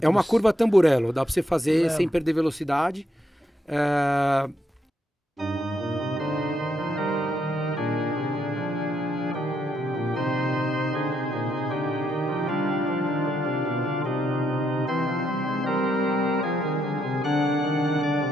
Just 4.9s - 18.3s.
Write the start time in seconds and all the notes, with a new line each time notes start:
5.39 G2 D#4 D#5
5.59 G#2
5.80 A#2
6.00 C3
6.20 D3 C5
6.59 D#3
6.78 F3
6.97 G3 A#4
7.37 D#3
7.77 A#2 D4 G#4
8.16 C3
8.36 D3
8.56 F3
9.35 D#3 G4
9.55 D3
9.76 C3
9.96 A#2
10.16 C3 D#4 C5
10.95 D3 G#4
11.14 C3
11.33 A#2
11.51 C3
11.71 D3 G4
12.10 D#3
12.29 F3
12.48 G3 D4 F4
12.88 F3
13.08 D#3
13.27 D3
13.46 C3
13.66 B2
13.86 D3
14.06 C3 D#4
14.88 E3 C4 C5
15.08 F3
15.27 G3
15.47 G#3
15.66 G3 A#4
16.43 F3 G#4
16.63 D#3
16.83 D3
17.04 C3
17.24 D3 D4 F#5
17.63 D#3
18.03 D3 D5
18.22 C3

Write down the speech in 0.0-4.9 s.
É uma curva tamburelo, dá para você fazer É. sem perder velocidade. É,